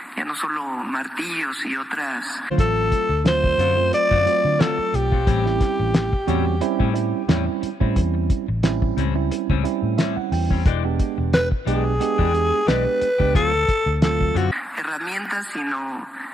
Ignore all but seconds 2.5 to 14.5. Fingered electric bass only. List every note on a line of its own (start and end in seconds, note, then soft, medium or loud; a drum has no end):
2.59 2.90 A1 medium
2.92 muted fingered electric bass stroke soft
3.09 3.56 D2 medium
3.58 3.90 F#2 medium
4.11 4.25 F#2 medium
4.45 4.59 D3 medium
4.79 muted fingered electric bass stroke soft
4.94 5.25 B1 medium
5.27 5.59 A1 medium
5.79 6.11 A1 medium
6.28 6.60 E2 medium
6.80 7.12 A2 medium
7.29 7.46 E2 medium
7.63 muted fingered electric bass stroke soft
7.81 7.96 A2 medium
7.96 8.28 E2 medium
8.30 muted fingered electric bass stroke soft
8.48 8.94 A1 medium
8.97 9.29 C#2 medium
9.50 9.64 C#2 medium
9.83 9.97 A2 medium
10.17 muted fingered electric bass stroke soft
10.32 10.64 E2 medium
10.66 10.97 E1 medium
11.18 11.49 E1 medium
11.67 11.98 B1 medium
12.19 12.50 E2 medium
12.68 12.85 B1 medium
13.01 muted fingered electric bass stroke soft
13.20 13.34 C#2 medium
13.35 13.66 D2 medium
13.86 14.32 D2 medium
14.35 14.51 F#2 medium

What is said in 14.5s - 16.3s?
herramientas, sino